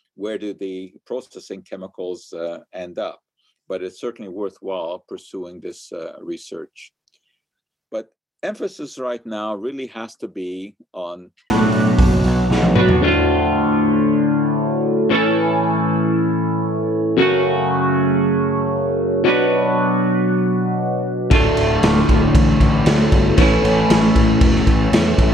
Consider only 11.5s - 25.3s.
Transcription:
11.50 11.91 A2 medium
11.50 12.75 B2 medium
11.50 12.75 F#3 medium
11.50 12.76 B3 medium
11.50 12.76 D4 medium
11.50 12.75 F#4 medium
11.50 12.74 B4 medium
11.72 open hi-hat medium
11.98 12.21 F#1 medium
11.98 kick loud
11.98 open hi-hat medium
12.24 12.46 B1 medium
12.24 open hi-hat medium
12.50 12.72 B1 medium
12.50 snare medium
12.62 high tom medium
12.75 12.99 B1 medium
12.75 13.01 B2 medium
12.75 13.02 F#3 medium
12.75 13.02 B3 medium
12.75 13.01 D4 medium
12.75 13.01 F#4 medium
12.75 13.01 B4 medium
12.75 mid tom medium
12.89 floor tom medium
13.02 15.08 D2 medium
13.02 15.08 A2 medium
13.02 15.09 D3 medium
13.02 15.11 A3 medium
13.02 15.09 F4 loud
15.10 17.16 A2 medium
15.10 17.16 E3 medium
15.10 17.16 A3 medium
15.10 17.16 C#4 loud
15.10 17.17 E4 medium
15.10 17.17 A4 loud
17.17 19.23 F#2 loud
17.17 19.23 C#3 medium
17.17 19.23 F#3 medium
17.17 19.24 A3 medium
17.17 19.24 C#4 medium
17.17 19.24 F#4 loud
19.24 21.30 B2 medium
19.24 21.30 F#3 loud
19.24 21.30 B3 medium
19.24 21.30 D4 medium
19.24 21.31 F#4 medium
19.24 21.31 B4 medium
21.30 21.51 D1 loud
21.30 23.36 D2 medium
21.30 23.36 A2 medium
21.30 23.37 D3 loud
21.30 23.38 A3 loud
21.30 23.37 F4 medium
21.30 kick loud
21.30 crash medium
21.57 21.77 D1 medium
21.57 crash medium
21.83 22.03 D1 medium
21.83 snare loud
21.83 crash medium
21.97 snare soft
22.09 22.29 D1 medium
22.09 kick medium
22.09 crash medium
22.35 22.54 A1 medium
22.35 kick loud
22.35 crash medium
22.60 22.80 A1 medium
22.60 kick medium
22.60 crash medium
22.86 23.06 D2 medium
22.86 snare loud
22.86 crash medium
23.12 23.32 G1 medium
23.12 kick medium
23.12 crash medium
23.37 23.57 A1 medium
23.37 25.33 A2 medium
23.37 25.33 E3 medium
23.37 25.33 A3 medium
23.37 25.33 C#4 medium
23.37 25.33 E4 loud
23.37 25.33 A4 medium
23.37 kick loud
23.37 crash medium
23.63 23.83 A1 medium
23.63 crash medium
23.90 24.09 A1 loud
23.90 snare loud
23.90 crash medium
24.16 24.35 A1 loud
24.16 kick medium
24.16 crash medium
24.41 24.61 E1 loud
24.41 kick loud
24.41 crash medium
24.55 snare soft
24.67 24.87 A1 medium
24.67 kick medium
24.67 crash medium
24.92 25.12 E2 medium
24.92 snare loud
24.92 crash medium
25.18 25.33 A1 medium
25.18 kick medium
25.18 crash medium

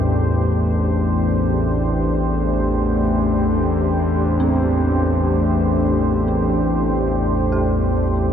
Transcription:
0.00 8.32 A1 medium
0.00 8.32 E2 medium
0.00 8.32 A3 medium
0.00 8.32 D4 medium
0.00 8.32 G4 medium
0.00 8.32 C5 medium
4.40 8.32 C4 medium
7.52 8.32 G4 soft

